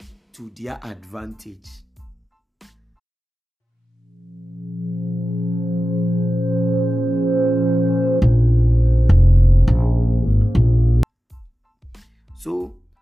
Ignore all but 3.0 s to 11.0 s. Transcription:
3.56 ambient pad A#2
3.67 ambient pad F3 C#4
3.92 ambient pad G#4
4.68 ambient pad C5
8.22 upright bass A#1
8.33 ambient pad A#3
9.09 upright bass F1
9.68 upright bass A#1
10.26 upright bass G#1
10.55 upright bass A#1

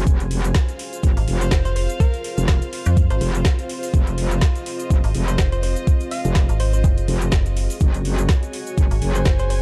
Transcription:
Already playing: string section G#5
0.07 wobble bass F1, ambient pad C4 F4 G#4, string section F4, kick, closed hi-hat, shaker
0.17 string section C5, closed hi-hat, shaker
0.31 open hi-hat
0.44 closed hi-hat, shaker
0.54 string section F5, kick, snare, closed hi-hat, shaker
0.69 closed hi-hat, shaker
0.79 open hi-hat
0.93 closed hi-hat, shaker
1.03 wobble bass F1, kick, closed hi-hat, shaker
1.17 fm bass G#1, open hi-hat, shaker
1.28 wobble bass F1, open hi-hat
1.41 synth pluck C5, closed hi-hat, shaker
1.51 fm bass F1, kick, snare, closed hi-hat, shaker
1.65 synth pluck C5, closed hi-hat, shaker
1.76 synth pluck C5, open hi-hat
1.90 closed hi-hat, shaker
2.00 synth pluck A#4, kick, closed hi-hat, shaker
2.14 closed hi-hat, shaker
2.24 open hi-hat
2.38 wobble bass F1, closed hi-hat, shaker
2.48 kick, snare, closed hi-hat, shaker
2.62 closed hi-hat, shaker
2.73 open hi-hat
2.86 fm bass F2, closed hi-hat, shaker
2.97 kick, closed hi-hat, shaker
3.10 fm bass G#1, synth pluck C5, closed hi-hat, shaker
3.21 wobble bass F1, synth pluck C5, open hi-hat
3.35 closed hi-hat, shaker
3.45 kick, snare, closed hi-hat, shaker
3.59 closed hi-hat, shaker
3.69 open hi-hat
3.82 string section D#5, open hi-hat, shaker
3.94 wobble bass F1, kick, closed hi-hat, shaker
4.07 closed hi-hat, shaker
4.18 open hi-hat
4.31 closed hi-hat, shaker
4.41 kick, snare, closed hi-hat, shaker
4.56 closed hi-hat, shaker
4.66 open hi-hat
4.79 closed hi-hat, shaker
4.90 wobble bass F1, kick, closed hi-hat, shaker
5.04 fm bass G#1, open hi-hat, shaker
5.15 wobble bass F1, open hi-hat
5.28 synth pluck C5, closed hi-hat, shaker
5.38 fm bass F1, kick, snare, closed hi-hat, shaker
5.52 synth pluck C5, closed hi-hat, shaker
5.63 synth pluck C5, open hi-hat
5.76 closed hi-hat, shaker
5.87 kick, closed hi-hat, shaker
6.00 closed hi-hat, shaker
6.11 synth pluck F5, open hi-hat
6.25 wobble bass F1, closed hi-hat, shaker
6.35 kick, snare, closed hi-hat, shaker
6.49 fm bass G#1, closed hi-hat, shaker
6.60 synth pluck C5, open hi-hat
6.73 synth pluck C5, closed hi-hat, shaker
6.84 fm bass F#1, kick, closed hi-hat, shaker
6.98 closed hi-hat, shaker
7.08 wobble bass F1, open hi-hat
7.21 closed hi-hat, shaker
7.32 fm bass F#1, kick, snare, closed hi-hat, shaker
7.46 closed hi-hat, shaker
7.57 open hi-hat
7.70 open hi-hat, shaker
7.80 wobble bass F#1, ambient pad C#4 F#4, string section F#4, kick, closed hi-hat, shaker
7.94 string section C#5, closed hi-hat, shaker
8.05 open hi-hat
8.18 closed hi-hat, shaker
8.29 kick, snare, closed hi-hat, shaker
8.36 string section G#5
8.43 closed hi-hat, shaker
8.53 open hi-hat
8.67 closed hi-hat, shaker
8.78 wobble bass F#1, kick, closed hi-hat, shaker
8.91 fm bass G#1, open hi-hat, shaker
9.02 wobble bass F#1, open hi-hat
9.15 synth pluck C5, closed hi-hat, shaker
9.25 fm bass F#1, kick, snare, closed hi-hat, shaker
9.39 synth pluck C5, closed hi-hat, shaker
9.50 synth pluck C5, open hi-hat

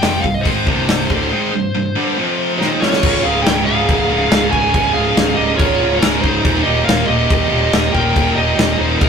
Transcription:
Already playing: lead electric guitar G5
0.00 fingered electric bass F1, distorted electric guitar F2 C3 F3, snare, open hi-hat
0.20 fingered electric bass C1, distorted electric guitar C2 G2, lead electric guitar F5, kick
0.34 lead electric guitar D#5
0.41 distorted electric guitar G#2 D#3 G#3, lead electric guitar C5
0.45 fingered electric bass G#1, kick, open hi-hat
0.66 fingered electric bass C1, distorted electric guitar C2 G2 C3, kick
0.88 snare, open hi-hat
1.09 fingered electric bass D1, distorted electric guitar D2 A2 D3, kick
1.30 distorted electric guitar G#2 D#3 G#3
1.52 distorted electric guitar C2 G2
1.75 distorted electric guitar C2 G2
1.96 distorted electric guitar G2 D3 G3
2.17 distorted electric guitar F2 C3 F3
2.58 distorted electric guitar D#2 A#2 D#3, lead electric guitar D#4 C5, snare
2.81 distorted electric guitar F2 C3 F3, lead electric guitar F4 C#5, snare
2.93 snare
3.03 fingered electric bass C#1, distorted electric guitar C#2 G#2 C#3, kick, crash
3.11 distorted electric guitar C#2 G#2
3.19 distorted electric guitar C#2 G#2
3.23 fingered electric bass C#1, distorted electric guitar C#2 G#2, lead electric guitar G#4 F5
3.35 distorted electric guitar C#2 G#2
3.42 distorted electric guitar C#2 G#2, lead electric guitar C#5 G5
3.46 fingered electric bass C#1, snare, crash
3.50 distorted electric guitar C#2 G#2
3.56 distorted electric guitar C#2 G#2
3.65 fingered electric bass C#1, distorted electric guitar C#2 G#2, lead electric guitar G#4 F5
3.72 distorted electric guitar C#2 G#2
3.81 distorted electric guitar C#2 G#2
3.87 fingered electric bass C#1, distorted electric guitar C#2 G#2, kick, crash
3.95 distorted electric guitar C#2 G#2
4.03 distorted electric guitar C#2 G#2
4.08 fingered electric bass C#1, distorted electric guitar C#2 G#2 C#3
4.18 distorted electric guitar C#2 G#2
4.26 distorted electric guitar C#2 G#2
4.30 fingered electric bass C#1, distorted electric guitar C#2 G#2 C#3, snare, crash
4.41 distorted electric guitar C#2 G#2
4.48 distorted electric guitar C#2 G#2, lead electric guitar C#5 G#5
4.53 fingered electric bass C#1, distorted electric guitar C#2, kick
4.57 distorted electric guitar G#2
4.64 distorted electric guitar C#2 G#2
4.73 fingered electric bass C#1, distorted electric guitar C#2 G#2 C#3, kick, crash
4.81 distorted electric guitar C#2 G#2
4.89 distorted electric guitar C#2 G#2
4.93 fingered electric bass C#1, distorted electric guitar C#2 G#2, lead electric guitar G#4 F5
5.04 distorted electric guitar C#2 G#2
5.11 distorted electric guitar C#2 G#2
5.15 fingered electric bass C#1, snare, crash
5.20 distorted electric guitar C#2 G#2
5.27 distorted electric guitar C#2 G#2
5.35 fingered electric bass C#1, distorted electric guitar C#2 G#2, lead electric guitar G4 D#5
5.43 distorted electric guitar C#2 G#2
5.50 distorted electric guitar C#2 G#2
5.56 fingered electric bass C#1, distorted electric guitar C#2 G#2, lead electric guitar F4 C#5, kick, crash
5.66 distorted electric guitar C#2 G#2
5.74 distorted electric guitar C#2 G#2
5.79 fingered electric bass C#1, distorted electric guitar C#2 G#2 C#3
5.90 distorted electric guitar C#2 G#2
5.97 distorted electric guitar C#2 G#2, lead electric guitar C#4 A#4
6.02 fingered electric bass C#1, distorted electric guitar C#2 G#2 C#3, snare, crash
6.13 distorted electric guitar C#2 G#2
6.20 fingered electric bass C#1, distorted electric guitar C#2 G#2, lead electric guitar D#4 C5, kick
6.29 distorted electric guitar C#2 G#2
6.36 distorted electric guitar C#2 G#2
6.45 fingered electric bass D#1, distorted electric guitar D#2 A#2 D#3, kick, crash
6.52 distorted electric guitar D#2 A#2
6.60 distorted electric guitar D#2 A#2, lead electric guitar G4 D#5
6.66 fingered electric bass D#1, distorted electric guitar D#2 A#2
6.76 distorted electric guitar D#2 A#2
6.83 distorted electric guitar D#2 A#2, lead electric guitar A#4 F5
6.87 fingered electric bass D#1, snare, crash
6.92 distorted electric guitar D#2 A#2
6.99 distorted electric guitar D#2 A#2
7.06 fingered electric bass D#1, distorted electric guitar D#2 A#2, lead electric guitar G4 D#5
7.14 distorted electric guitar D#2 A#2
7.22 distorted electric guitar D#2 A#2
7.30 fingered electric bass D#1, distorted electric guitar D#2 A#2, kick, crash
7.37 distorted electric guitar D#2 A#2
7.45 distorted electric guitar D#2 A#2
7.49 fingered electric bass D#1, distorted electric guitar D#2 D#3
7.54 distorted electric guitar A#2
7.60 distorted electric guitar D#2 A#2
7.69 distorted electric guitar D#2 A#2
7.73 fingered electric bass D#1, distorted electric guitar D#2 D#3, snare, crash
7.77 distorted electric guitar A#2
7.84 distorted electric guitar D#2 A#2
7.91 fingered electric bass D#1, distorted electric guitar D#2 A#2, lead electric guitar A#4 G5, kick
8.00 distorted electric guitar D#2 A#2
8.07 distorted electric guitar D#2 A#2
8.16 fingered electric bass D#1, distorted electric guitar D#2 A#2 D#3, kick, crash
8.24 distorted electric guitar D#2 A#2
8.32 fingered electric bass D#1, distorted electric guitar D#2 A#2, lead electric guitar G4 D#5
8.40 distorted electric guitar D#2 A#2
8.47 distorted electric guitar D#2 A#2
8.55 fingered electric bass D#1, distorted electric guitar D#2 A#2, crash
8.59 snare
8.63 distorted electric guitar D#2 A#2
8.70 distorted electric guitar D#2 A#2
8.78 fingered electric bass D#1, distorted electric guitar D#2 A#2, lead electric guitar D#4 C5
8.85 distorted electric guitar D#2 A#2
8.94 distorted electric guitar D#2 A#2
8.99 fingered electric bass D#1, distorted electric guitar A#2, lead electric guitar D#4 A#4, kick, crash
9.03 distorted electric guitar D#2

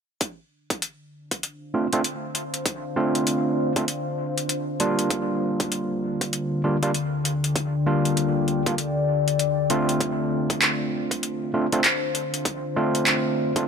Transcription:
0.21 ambient pad D4, kick, closed hi-hat
0.70 kick, closed hi-hat
0.82 closed hi-hat
0.99 ambient pad C5
1.09 ambient pad F5
1.31 kick, closed hi-hat
1.43 closed hi-hat
1.74 tine electric piano A3 C4 D4 F4
1.93 tine electric piano A3 C4 D4 F4, closed hi-hat
2.04 closed hi-hat
2.35 closed hi-hat
2.54 closed hi-hat
2.66 kick, closed hi-hat
2.96 tine electric piano A3 C4 D4 F4
3.15 closed hi-hat
3.27 closed hi-hat
3.76 tine electric piano A3 C4 D4 F4, kick, closed hi-hat
3.88 closed hi-hat
4.38 closed hi-hat
4.49 closed hi-hat
4.80 tine electric piano G3 A#3 D4 F4, closed hi-hat
4.99 closed hi-hat
5.10 ambient pad D3, kick, closed hi-hat
5.60 ambient pad G5, kick, closed hi-hat
5.72 closed hi-hat
6.11 ambient pad D5
6.21 kick, closed hi-hat
6.33 closed hi-hat
6.64 tine electric piano G3 A#3 D4 F4
6.83 tine electric piano G3 A#3 D4 F4, closed hi-hat
6.94 closed hi-hat
7.25 closed hi-hat
7.44 closed hi-hat
7.56 kick, closed hi-hat
7.87 tine electric piano G3 A#3 D4 F4
8.05 closed hi-hat
8.17 closed hi-hat
8.48 closed hi-hat
8.66 tine electric piano G3 A#3 D4 F4, kick, closed hi-hat
8.78 closed hi-hat
9.28 closed hi-hat
9.39 closed hi-hat
9.70 tine electric piano A3 C4 D4 F4, closed hi-hat
9.89 closed hi-hat
10.00 ambient pad D4, kick, closed hi-hat
10.24 ambient pad C5
10.46 ambient pad F5, kick, closed hi-hat
10.62 clap, closed hi-hat
11.11 kick, closed hi-hat
11.23 closed hi-hat
11.54 tine electric piano A3 C4 D4 F4
11.72 tine electric piano A3 C4 D4 F4, closed hi-hat
11.84 clap, closed hi-hat
12.15 closed hi-hat
12.34 closed hi-hat
12.45 kick, closed hi-hat
12.76 tine electric piano A3 C4 D4 F4
12.95 closed hi-hat
13.07 clap, closed hi-hat
13.56 tine electric piano A3 C4 D4 F4, kick, closed hi-hat

